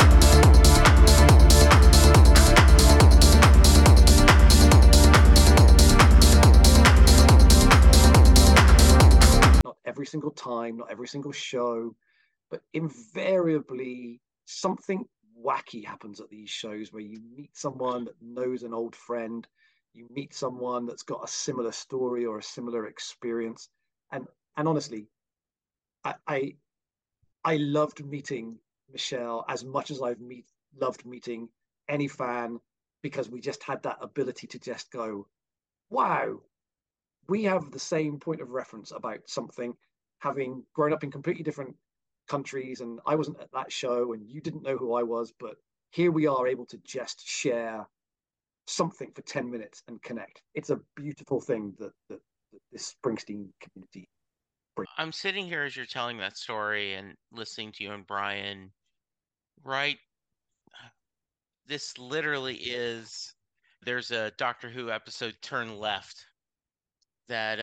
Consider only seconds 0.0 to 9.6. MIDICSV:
0, 0, Header, 1, 4, 480
1, 0, Start_track
1, 0, Tempo, 428571
1, 1441, Time_signature, 4, 2, 24, 8
1, 10762, End_track
2, 0, Start_track
2, 0, Title_t, "Analog synth pad"
2, 0, Program_c, 0, 89
2, 0, Note_on_c, 0, 50, 82
2, 0, Note_on_c, 0, 62, 73
2, 0, Note_on_c, 0, 64, 72
2, 0, Note_on_c, 0, 65, 72
2, 0, Note_on_c, 0, 69, 90
2, 3317, Note_off_c, 0, 50, 0
2, 3317, Note_off_c, 0, 62, 0
2, 3317, Note_off_c, 0, 64, 0
2, 3317, Note_off_c, 0, 65, 0
2, 3317, Note_off_c, 0, 69, 0
2, 3362, Note_on_c, 0, 62, 90
2, 3363, Note_on_c, 0, 55, 82
2, 3363, Note_on_c, 0, 58, 73
2, 7164, Note_off_c, 0, 62, 0
2, 7202, Note_on_c, 0, 60, 90
2, 10762, Note_off_c, 0, 55, 0
2, 10762, Note_off_c, 0, 58, 0
2, 10762, Note_off_c, 0, 60, 0
2, 10762, End_track
3, 0, Start_track
3, 0, Title_t, "Analog synth bass"
3, 0, Program_c, 1, 38
3, 121, Note_on_c, 1, 38, 85
3, 220, Note_off_c, 1, 38, 0
3, 241, Note_on_c, 1, 38, 102
3, 341, Note_off_c, 1, 38, 0
3, 361, Note_on_c, 1, 38, 97
3, 461, Note_off_c, 1, 38, 0
3, 601, Note_on_c, 1, 38, 92
3, 701, Note_off_c, 1, 38, 0
3, 721, Note_on_c, 1, 38, 97
3, 821, Note_off_c, 1, 38, 0
3, 841, Note_on_c, 1, 26, 89
3, 941, Note_off_c, 1, 26, 0
3, 1081, Note_on_c, 1, 38, 86
3, 1181, Note_off_c, 1, 38, 0
3, 1202, Note_on_c, 1, 38, 101
3, 1301, Note_off_c, 1, 38, 0
3, 1321, Note_on_c, 1, 38, 89
3, 1421, Note_off_c, 1, 38, 0
3, 1561, Note_on_c, 1, 38, 88
3, 1661, Note_off_c, 1, 38, 0
3, 1681, Note_on_c, 1, 38, 105
3, 1781, Note_off_c, 1, 38, 0
3, 1801, Note_on_c, 1, 38, 90
3, 1901, Note_off_c, 1, 38, 0
3, 2041, Note_on_c, 1, 38, 87
3, 2141, Note_off_c, 1, 38, 0
3, 2161, Note_on_c, 1, 38, 97
3, 2261, Note_off_c, 1, 38, 0
3, 2281, Note_on_c, 1, 38, 94
3, 2381, Note_off_c, 1, 38, 0
3, 2521, Note_on_c, 1, 38, 94
3, 2621, Note_off_c, 1, 38, 0
3, 2642, Note_on_c, 1, 38, 101
3, 2741, Note_off_c, 1, 38, 0
3, 2762, Note_on_c, 1, 26, 91
3, 2861, Note_off_c, 1, 26, 0
3, 3002, Note_on_c, 1, 38, 85
3, 3101, Note_off_c, 1, 38, 0
3, 3122, Note_on_c, 1, 36, 104
3, 3221, Note_off_c, 1, 36, 0
3, 3242, Note_on_c, 1, 38, 88
3, 3341, Note_off_c, 1, 38, 0
3, 3482, Note_on_c, 1, 38, 90
3, 3581, Note_off_c, 1, 38, 0
3, 3601, Note_on_c, 1, 38, 103
3, 3701, Note_off_c, 1, 38, 0
3, 3722, Note_on_c, 1, 38, 91
3, 3821, Note_off_c, 1, 38, 0
3, 3962, Note_on_c, 1, 38, 85
3, 4061, Note_off_c, 1, 38, 0
3, 4081, Note_on_c, 1, 38, 99
3, 4181, Note_off_c, 1, 38, 0
3, 4201, Note_on_c, 1, 38, 96
3, 4301, Note_off_c, 1, 38, 0
3, 4441, Note_on_c, 1, 38, 91
3, 4541, Note_off_c, 1, 38, 0
3, 4561, Note_on_c, 1, 38, 99
3, 4661, Note_off_c, 1, 38, 0
3, 4681, Note_on_c, 1, 26, 96
3, 4781, Note_off_c, 1, 26, 0
3, 4921, Note_on_c, 1, 38, 88
3, 5021, Note_off_c, 1, 38, 0
3, 5041, Note_on_c, 1, 38, 101
3, 5141, Note_off_c, 1, 38, 0
3, 5161, Note_on_c, 1, 38, 90
3, 5261, Note_off_c, 1, 38, 0
3, 5401, Note_on_c, 1, 38, 89
3, 5501, Note_off_c, 1, 38, 0
3, 5521, Note_on_c, 1, 38, 99
3, 5621, Note_off_c, 1, 38, 0
3, 5641, Note_on_c, 1, 38, 92
3, 5741, Note_off_c, 1, 38, 0
3, 5881, Note_on_c, 1, 38, 87
3, 5981, Note_off_c, 1, 38, 0
3, 6001, Note_on_c, 1, 38, 100
3, 6101, Note_off_c, 1, 38, 0
3, 6121, Note_on_c, 1, 38, 95
3, 6221, Note_off_c, 1, 38, 0
3, 6361, Note_on_c, 1, 38, 93
3, 6461, Note_off_c, 1, 38, 0
3, 6481, Note_on_c, 1, 38, 99
3, 6581, Note_off_c, 1, 38, 0
3, 6601, Note_on_c, 1, 26, 96
3, 6701, Note_off_c, 1, 26, 0
3, 6840, Note_on_c, 1, 38, 87
3, 6940, Note_off_c, 1, 38, 0
3, 6960, Note_on_c, 1, 38, 98
3, 7060, Note_off_c, 1, 38, 0
3, 7081, Note_on_c, 1, 38, 93
3, 7181, Note_off_c, 1, 38, 0
3, 7321, Note_on_c, 1, 38, 87
3, 7421, Note_off_c, 1, 38, 0
3, 7441, Note_on_c, 1, 38, 103
3, 7541, Note_off_c, 1, 38, 0
3, 7561, Note_on_c, 1, 38, 90
3, 7661, Note_off_c, 1, 38, 0
3, 7801, Note_on_c, 1, 38, 86
3, 7901, Note_off_c, 1, 38, 0
3, 7921, Note_on_c, 1, 38, 101
3, 8021, Note_off_c, 1, 38, 0
3, 8041, Note_on_c, 1, 38, 96
3, 8141, Note_off_c, 1, 38, 0
3, 8281, Note_on_c, 1, 38, 89
3, 8381, Note_off_c, 1, 38, 0
3, 8401, Note_on_c, 1, 38, 97
3, 8501, Note_off_c, 1, 38, 0
3, 8521, Note_on_c, 1, 26, 91
3, 8621, Note_off_c, 1, 26, 0
3, 8761, Note_on_c, 1, 38, 87
3, 8861, Note_off_c, 1, 38, 0
3, 8881, Note_on_c, 1, 38, 100
3, 8981, Note_off_c, 1, 38, 0
3, 9002, Note_on_c, 1, 38, 93
3, 9101, Note_off_c, 1, 38, 0
3, 9241, Note_on_c, 1, 38, 87
3, 9341, Note_off_c, 1, 38, 0
3, 9361, Note_on_c, 1, 38, 99
3, 9461, Note_off_c, 1, 38, 0
3, 9481, Note_on_c, 1, 38, 91
3, 9581, Note_off_c, 1, 38, 0
3, 9722, Note_on_c, 1, 38, 89
3, 9821, Note_off_c, 1, 38, 0
3, 9842, Note_on_c, 1, 38, 101
3, 9941, Note_off_c, 1, 38, 0
3, 9962, Note_on_c, 1, 38, 94
3, 10061, Note_off_c, 1, 38, 0
3, 10202, Note_on_c, 1, 38, 87
3, 10301, Note_off_c, 1, 38, 0
3, 10322, Note_on_c, 1, 38, 98
3, 10421, Note_off_c, 1, 38, 0
3, 10442, Note_on_c, 1, 26, 97
3, 10541, Note_off_c, 1, 26, 0
3, 10682, Note_on_c, 1, 36, 83
3, 10762, Note_off_c, 1, 36, 0
3, 10762, End_track
4, 0, Start_track
4, 0, Title_t, "Drums"
4, 1, Note_on_c, 9, 36, 124
4, 2, Note_on_c, 9, 39, 117
4, 2, Note_on_c, 9, 42, 75
4, 2, Note_on_c, 9, 54, 40
4, 113, Note_off_c, 9, 36, 0
4, 114, Note_off_c, 9, 39, 0
4, 114, Note_off_c, 9, 42, 0
4, 114, Note_off_c, 9, 54, 0
4, 122, Note_on_c, 9, 42, 34
4, 234, Note_off_c, 9, 42, 0
4, 241, Note_on_c, 9, 46, 97
4, 241, Note_on_c, 9, 54, 72
4, 353, Note_off_c, 9, 46, 0
4, 353, Note_off_c, 9, 54, 0
4, 362, Note_on_c, 9, 42, 52
4, 362, Note_on_c, 9, 54, 33
4, 474, Note_off_c, 9, 42, 0
4, 474, Note_off_c, 9, 54, 0
4, 481, Note_on_c, 9, 36, 125
4, 482, Note_on_c, 9, 42, 79
4, 482, Note_on_c, 9, 54, 41
4, 593, Note_off_c, 9, 36, 0
4, 594, Note_off_c, 9, 42, 0
4, 594, Note_off_c, 9, 54, 0
4, 602, Note_on_c, 9, 54, 29
4, 714, Note_off_c, 9, 54, 0
4, 722, Note_on_c, 9, 46, 106
4, 722, Note_on_c, 9, 54, 69
4, 834, Note_off_c, 9, 46, 0
4, 834, Note_off_c, 9, 54, 0
4, 842, Note_on_c, 9, 42, 49
4, 842, Note_on_c, 9, 54, 32
4, 954, Note_off_c, 9, 42, 0
4, 954, Note_off_c, 9, 54, 0
4, 961, Note_on_c, 9, 36, 127
4, 962, Note_on_c, 9, 39, 126
4, 962, Note_on_c, 9, 42, 79
4, 962, Note_on_c, 9, 54, 41
4, 1073, Note_off_c, 9, 36, 0
4, 1074, Note_off_c, 9, 39, 0
4, 1074, Note_off_c, 9, 42, 0
4, 1074, Note_off_c, 9, 54, 0
4, 1082, Note_on_c, 9, 42, 36
4, 1194, Note_off_c, 9, 42, 0
4, 1202, Note_on_c, 9, 46, 96
4, 1202, Note_on_c, 9, 54, 74
4, 1314, Note_off_c, 9, 46, 0
4, 1314, Note_off_c, 9, 54, 0
4, 1322, Note_on_c, 9, 42, 51
4, 1322, Note_on_c, 9, 54, 31
4, 1434, Note_off_c, 9, 42, 0
4, 1434, Note_off_c, 9, 54, 0
4, 1441, Note_on_c, 9, 36, 124
4, 1442, Note_on_c, 9, 42, 79
4, 1442, Note_on_c, 9, 54, 46
4, 1553, Note_off_c, 9, 36, 0
4, 1554, Note_off_c, 9, 42, 0
4, 1554, Note_off_c, 9, 54, 0
4, 1562, Note_on_c, 9, 54, 29
4, 1674, Note_off_c, 9, 54, 0
4, 1681, Note_on_c, 9, 46, 113
4, 1681, Note_on_c, 9, 54, 81
4, 1793, Note_off_c, 9, 46, 0
4, 1793, Note_off_c, 9, 54, 0
4, 1802, Note_on_c, 9, 42, 49
4, 1802, Note_on_c, 9, 54, 33
4, 1914, Note_off_c, 9, 42, 0
4, 1914, Note_off_c, 9, 54, 0
4, 1921, Note_on_c, 9, 39, 119
4, 1921, Note_on_c, 9, 42, 74
4, 1921, Note_on_c, 9, 54, 43
4, 1922, Note_on_c, 9, 36, 120
4, 2033, Note_off_c, 9, 39, 0
4, 2033, Note_off_c, 9, 42, 0
4, 2033, Note_off_c, 9, 54, 0
4, 2034, Note_off_c, 9, 36, 0
4, 2041, Note_on_c, 9, 42, 36
4, 2041, Note_on_c, 9, 54, 30
4, 2153, Note_off_c, 9, 42, 0
4, 2153, Note_off_c, 9, 54, 0
4, 2161, Note_on_c, 9, 46, 93
4, 2161, Note_on_c, 9, 54, 72
4, 2273, Note_off_c, 9, 46, 0
4, 2273, Note_off_c, 9, 54, 0
4, 2281, Note_on_c, 9, 42, 50
4, 2281, Note_on_c, 9, 54, 33
4, 2393, Note_off_c, 9, 42, 0
4, 2393, Note_off_c, 9, 54, 0
4, 2402, Note_on_c, 9, 36, 119
4, 2402, Note_on_c, 9, 42, 76
4, 2402, Note_on_c, 9, 54, 43
4, 2514, Note_off_c, 9, 36, 0
4, 2514, Note_off_c, 9, 42, 0
4, 2514, Note_off_c, 9, 54, 0
4, 2521, Note_on_c, 9, 42, 36
4, 2521, Note_on_c, 9, 54, 31
4, 2633, Note_off_c, 9, 42, 0
4, 2633, Note_off_c, 9, 54, 0
4, 2641, Note_on_c, 9, 39, 35
4, 2641, Note_on_c, 9, 46, 102
4, 2641, Note_on_c, 9, 54, 73
4, 2753, Note_off_c, 9, 39, 0
4, 2753, Note_off_c, 9, 46, 0
4, 2753, Note_off_c, 9, 54, 0
4, 2761, Note_on_c, 9, 42, 48
4, 2761, Note_on_c, 9, 54, 33
4, 2873, Note_off_c, 9, 42, 0
4, 2873, Note_off_c, 9, 54, 0
4, 2881, Note_on_c, 9, 39, 119
4, 2881, Note_on_c, 9, 42, 72
4, 2881, Note_on_c, 9, 54, 43
4, 2882, Note_on_c, 9, 36, 127
4, 2993, Note_off_c, 9, 39, 0
4, 2993, Note_off_c, 9, 42, 0
4, 2993, Note_off_c, 9, 54, 0
4, 2994, Note_off_c, 9, 36, 0
4, 3001, Note_on_c, 9, 42, 35
4, 3001, Note_on_c, 9, 54, 30
4, 3113, Note_off_c, 9, 42, 0
4, 3113, Note_off_c, 9, 54, 0
4, 3121, Note_on_c, 9, 46, 96
4, 3121, Note_on_c, 9, 54, 78
4, 3233, Note_off_c, 9, 46, 0
4, 3233, Note_off_c, 9, 54, 0
4, 3241, Note_on_c, 9, 42, 51
4, 3241, Note_on_c, 9, 54, 33
4, 3353, Note_off_c, 9, 42, 0
4, 3353, Note_off_c, 9, 54, 0
4, 3361, Note_on_c, 9, 42, 81
4, 3361, Note_on_c, 9, 54, 48
4, 3362, Note_on_c, 9, 36, 121
4, 3473, Note_off_c, 9, 42, 0
4, 3473, Note_off_c, 9, 54, 0
4, 3474, Note_off_c, 9, 36, 0
4, 3481, Note_on_c, 9, 54, 30
4, 3593, Note_off_c, 9, 54, 0
4, 3601, Note_on_c, 9, 46, 113
4, 3601, Note_on_c, 9, 54, 82
4, 3713, Note_off_c, 9, 46, 0
4, 3713, Note_off_c, 9, 54, 0
4, 3721, Note_on_c, 9, 54, 34
4, 3833, Note_off_c, 9, 54, 0
4, 3841, Note_on_c, 9, 36, 124
4, 3841, Note_on_c, 9, 39, 111
4, 3841, Note_on_c, 9, 42, 73
4, 3841, Note_on_c, 9, 54, 45
4, 3953, Note_off_c, 9, 36, 0
4, 3953, Note_off_c, 9, 39, 0
4, 3953, Note_off_c, 9, 42, 0
4, 3953, Note_off_c, 9, 54, 0
4, 3961, Note_on_c, 9, 42, 36
4, 4073, Note_off_c, 9, 42, 0
4, 4080, Note_on_c, 9, 46, 91
4, 4080, Note_on_c, 9, 54, 77
4, 4192, Note_off_c, 9, 46, 0
4, 4192, Note_off_c, 9, 54, 0
4, 4200, Note_on_c, 9, 42, 52
4, 4200, Note_on_c, 9, 54, 34
4, 4312, Note_off_c, 9, 42, 0
4, 4312, Note_off_c, 9, 54, 0
4, 4321, Note_on_c, 9, 36, 112
4, 4321, Note_on_c, 9, 42, 80
4, 4321, Note_on_c, 9, 54, 45
4, 4433, Note_off_c, 9, 36, 0
4, 4433, Note_off_c, 9, 42, 0
4, 4433, Note_off_c, 9, 54, 0
4, 4441, Note_on_c, 9, 54, 30
4, 4553, Note_off_c, 9, 54, 0
4, 4561, Note_on_c, 9, 46, 104
4, 4561, Note_on_c, 9, 54, 74
4, 4673, Note_off_c, 9, 46, 0
4, 4673, Note_off_c, 9, 54, 0
4, 4681, Note_on_c, 9, 42, 47
4, 4681, Note_on_c, 9, 54, 33
4, 4793, Note_off_c, 9, 42, 0
4, 4793, Note_off_c, 9, 54, 0
4, 4801, Note_on_c, 9, 36, 123
4, 4801, Note_on_c, 9, 39, 119
4, 4801, Note_on_c, 9, 42, 76
4, 4801, Note_on_c, 9, 54, 46
4, 4913, Note_off_c, 9, 36, 0
4, 4913, Note_off_c, 9, 39, 0
4, 4913, Note_off_c, 9, 42, 0
4, 4913, Note_off_c, 9, 54, 0
4, 4921, Note_on_c, 9, 42, 36
4, 5033, Note_off_c, 9, 42, 0
4, 5041, Note_on_c, 9, 46, 95
4, 5041, Note_on_c, 9, 54, 81
4, 5153, Note_off_c, 9, 46, 0
4, 5153, Note_off_c, 9, 54, 0
4, 5161, Note_on_c, 9, 42, 50
4, 5161, Note_on_c, 9, 54, 33
4, 5273, Note_off_c, 9, 42, 0
4, 5273, Note_off_c, 9, 54, 0
4, 5281, Note_on_c, 9, 36, 117
4, 5281, Note_on_c, 9, 42, 82
4, 5281, Note_on_c, 9, 54, 46
4, 5393, Note_off_c, 9, 36, 0
4, 5393, Note_off_c, 9, 42, 0
4, 5393, Note_off_c, 9, 54, 0
4, 5401, Note_on_c, 9, 54, 31
4, 5513, Note_off_c, 9, 54, 0
4, 5521, Note_on_c, 9, 46, 106
4, 5521, Note_on_c, 9, 54, 79
4, 5633, Note_off_c, 9, 46, 0
4, 5633, Note_off_c, 9, 54, 0
4, 5641, Note_on_c, 9, 42, 51
4, 5641, Note_on_c, 9, 54, 34
4, 5753, Note_off_c, 9, 42, 0
4, 5753, Note_off_c, 9, 54, 0
4, 5762, Note_on_c, 9, 36, 121
4, 5762, Note_on_c, 9, 39, 108
4, 5762, Note_on_c, 9, 42, 77
4, 5762, Note_on_c, 9, 54, 44
4, 5874, Note_off_c, 9, 36, 0
4, 5874, Note_off_c, 9, 39, 0
4, 5874, Note_off_c, 9, 42, 0
4, 5874, Note_off_c, 9, 54, 0
4, 5881, Note_on_c, 9, 42, 37
4, 5993, Note_off_c, 9, 42, 0
4, 6002, Note_on_c, 9, 46, 90
4, 6002, Note_on_c, 9, 54, 75
4, 6114, Note_off_c, 9, 46, 0
4, 6114, Note_off_c, 9, 54, 0
4, 6122, Note_on_c, 9, 42, 51
4, 6122, Note_on_c, 9, 54, 34
4, 6234, Note_off_c, 9, 42, 0
4, 6234, Note_off_c, 9, 54, 0
4, 6242, Note_on_c, 9, 36, 111
4, 6242, Note_on_c, 9, 42, 78
4, 6242, Note_on_c, 9, 54, 46
4, 6354, Note_off_c, 9, 36, 0
4, 6354, Note_off_c, 9, 42, 0
4, 6354, Note_off_c, 9, 54, 0
4, 6361, Note_on_c, 9, 54, 32
4, 6473, Note_off_c, 9, 54, 0
4, 6482, Note_on_c, 9, 46, 97
4, 6482, Note_on_c, 9, 54, 75
4, 6594, Note_off_c, 9, 46, 0
4, 6594, Note_off_c, 9, 54, 0
4, 6601, Note_on_c, 9, 42, 52
4, 6601, Note_on_c, 9, 54, 32
4, 6713, Note_off_c, 9, 42, 0
4, 6713, Note_off_c, 9, 54, 0
4, 6721, Note_on_c, 9, 39, 118
4, 6721, Note_on_c, 9, 42, 80
4, 6721, Note_on_c, 9, 54, 46
4, 6722, Note_on_c, 9, 36, 120
4, 6833, Note_off_c, 9, 39, 0
4, 6833, Note_off_c, 9, 42, 0
4, 6833, Note_off_c, 9, 54, 0
4, 6834, Note_off_c, 9, 36, 0
4, 6842, Note_on_c, 9, 42, 37
4, 6954, Note_off_c, 9, 42, 0
4, 6962, Note_on_c, 9, 46, 95
4, 6962, Note_on_c, 9, 54, 79
4, 7074, Note_off_c, 9, 46, 0
4, 7074, Note_off_c, 9, 54, 0
4, 7082, Note_on_c, 9, 42, 52
4, 7082, Note_on_c, 9, 54, 34
4, 7194, Note_off_c, 9, 42, 0
4, 7194, Note_off_c, 9, 54, 0
4, 7201, Note_on_c, 9, 42, 87
4, 7201, Note_on_c, 9, 54, 47
4, 7202, Note_on_c, 9, 36, 113
4, 7313, Note_off_c, 9, 42, 0
4, 7313, Note_off_c, 9, 54, 0
4, 7314, Note_off_c, 9, 36, 0
4, 7321, Note_on_c, 9, 54, 30
4, 7433, Note_off_c, 9, 54, 0
4, 7441, Note_on_c, 9, 46, 105
4, 7441, Note_on_c, 9, 54, 81
4, 7553, Note_off_c, 9, 46, 0
4, 7553, Note_off_c, 9, 54, 0
4, 7561, Note_on_c, 9, 42, 56
4, 7561, Note_on_c, 9, 54, 32
4, 7673, Note_off_c, 9, 42, 0
4, 7673, Note_off_c, 9, 54, 0
4, 7681, Note_on_c, 9, 39, 111
4, 7681, Note_on_c, 9, 42, 84
4, 7681, Note_on_c, 9, 54, 44
4, 7682, Note_on_c, 9, 36, 114
4, 7793, Note_off_c, 9, 39, 0
4, 7793, Note_off_c, 9, 42, 0
4, 7793, Note_off_c, 9, 54, 0
4, 7794, Note_off_c, 9, 36, 0
4, 7801, Note_on_c, 9, 42, 38
4, 7913, Note_off_c, 9, 42, 0
4, 7921, Note_on_c, 9, 46, 86
4, 7921, Note_on_c, 9, 54, 73
4, 8033, Note_off_c, 9, 46, 0
4, 8033, Note_off_c, 9, 54, 0
4, 8041, Note_on_c, 9, 42, 58
4, 8041, Note_on_c, 9, 54, 35
4, 8153, Note_off_c, 9, 42, 0
4, 8153, Note_off_c, 9, 54, 0
4, 8160, Note_on_c, 9, 42, 86
4, 8160, Note_on_c, 9, 54, 44
4, 8162, Note_on_c, 9, 36, 114
4, 8272, Note_off_c, 9, 42, 0
4, 8272, Note_off_c, 9, 54, 0
4, 8274, Note_off_c, 9, 36, 0
4, 8281, Note_on_c, 9, 54, 31
4, 8393, Note_off_c, 9, 54, 0
4, 8401, Note_on_c, 9, 46, 98
4, 8401, Note_on_c, 9, 54, 75
4, 8513, Note_off_c, 9, 46, 0
4, 8513, Note_off_c, 9, 54, 0
4, 8522, Note_on_c, 9, 42, 53
4, 8522, Note_on_c, 9, 54, 32
4, 8634, Note_off_c, 9, 42, 0
4, 8634, Note_off_c, 9, 54, 0
4, 8642, Note_on_c, 9, 36, 119
4, 8642, Note_on_c, 9, 39, 116
4, 8642, Note_on_c, 9, 42, 86
4, 8642, Note_on_c, 9, 54, 44
4, 8754, Note_off_c, 9, 36, 0
4, 8754, Note_off_c, 9, 39, 0
4, 8754, Note_off_c, 9, 42, 0
4, 8754, Note_off_c, 9, 54, 0
4, 8762, Note_on_c, 9, 42, 39
4, 8874, Note_off_c, 9, 42, 0
4, 8882, Note_on_c, 9, 46, 89
4, 8882, Note_on_c, 9, 54, 77
4, 8994, Note_off_c, 9, 46, 0
4, 8994, Note_off_c, 9, 54, 0
4, 9002, Note_on_c, 9, 42, 54
4, 9002, Note_on_c, 9, 54, 34
4, 9114, Note_off_c, 9, 42, 0
4, 9114, Note_off_c, 9, 54, 0
4, 9122, Note_on_c, 9, 36, 111
4, 9122, Note_on_c, 9, 42, 86
4, 9122, Note_on_c, 9, 54, 44
4, 9234, Note_off_c, 9, 36, 0
4, 9234, Note_off_c, 9, 42, 0
4, 9234, Note_off_c, 9, 54, 0
4, 9242, Note_on_c, 9, 42, 39
4, 9242, Note_on_c, 9, 54, 28
4, 9354, Note_off_c, 9, 42, 0
4, 9354, Note_off_c, 9, 54, 0
4, 9362, Note_on_c, 9, 46, 104
4, 9362, Note_on_c, 9, 54, 77
4, 9474, Note_off_c, 9, 46, 0
4, 9474, Note_off_c, 9, 54, 0
4, 9482, Note_on_c, 9, 42, 57
4, 9482, Note_on_c, 9, 54, 32
4, 9594, Note_off_c, 9, 42, 0
4, 9594, Note_off_c, 9, 54, 0
4, 9602, Note_on_c, 9, 36, 110
4, 9602, Note_on_c, 9, 39, 118
4, 9602, Note_on_c, 9, 42, 82
4, 9602, Note_on_c, 9, 54, 42
4, 9714, Note_off_c, 9, 36, 0
4, 9714, Note_off_c, 9, 39, 0
4, 9714, Note_off_c, 9, 42, 0
4, 9714, Note_off_c, 9, 54, 0
4, 9722, Note_on_c, 9, 39, 38
4, 9722, Note_on_c, 9, 42, 40
4, 9722, Note_on_c, 9, 54, 29
4, 9834, Note_off_c, 9, 39, 0
4, 9834, Note_off_c, 9, 42, 0
4, 9834, Note_off_c, 9, 54, 0
4, 9842, Note_on_c, 9, 46, 89
4, 9842, Note_on_c, 9, 54, 70
4, 9954, Note_off_c, 9, 46, 0
4, 9954, Note_off_c, 9, 54, 0
4, 9962, Note_on_c, 9, 42, 56
4, 9962, Note_on_c, 9, 54, 34
4, 10074, Note_off_c, 9, 42, 0
4, 10074, Note_off_c, 9, 54, 0
4, 10082, Note_on_c, 9, 36, 114
4, 10082, Note_on_c, 9, 42, 86
4, 10082, Note_on_c, 9, 54, 43
4, 10194, Note_off_c, 9, 36, 0
4, 10194, Note_off_c, 9, 42, 0
4, 10194, Note_off_c, 9, 54, 0
4, 10202, Note_on_c, 9, 42, 38
4, 10202, Note_on_c, 9, 54, 28
4, 10314, Note_off_c, 9, 42, 0
4, 10314, Note_off_c, 9, 54, 0
4, 10321, Note_on_c, 9, 39, 38
4, 10321, Note_on_c, 9, 46, 99
4, 10321, Note_on_c, 9, 54, 68
4, 10433, Note_off_c, 9, 39, 0
4, 10433, Note_off_c, 9, 46, 0
4, 10433, Note_off_c, 9, 54, 0
4, 10442, Note_on_c, 9, 42, 52
4, 10442, Note_on_c, 9, 54, 31
4, 10554, Note_off_c, 9, 42, 0
4, 10554, Note_off_c, 9, 54, 0
4, 10562, Note_on_c, 9, 36, 122
4, 10562, Note_on_c, 9, 39, 127
4, 10562, Note_on_c, 9, 42, 82
4, 10562, Note_on_c, 9, 54, 43
4, 10674, Note_off_c, 9, 36, 0
4, 10674, Note_off_c, 9, 39, 0
4, 10674, Note_off_c, 9, 42, 0
4, 10674, Note_off_c, 9, 54, 0
4, 10682, Note_on_c, 9, 42, 38
4, 10682, Note_on_c, 9, 54, 29
4, 10762, Note_off_c, 9, 42, 0
4, 10762, Note_off_c, 9, 54, 0
4, 10762, End_track
0, 0, End_of_file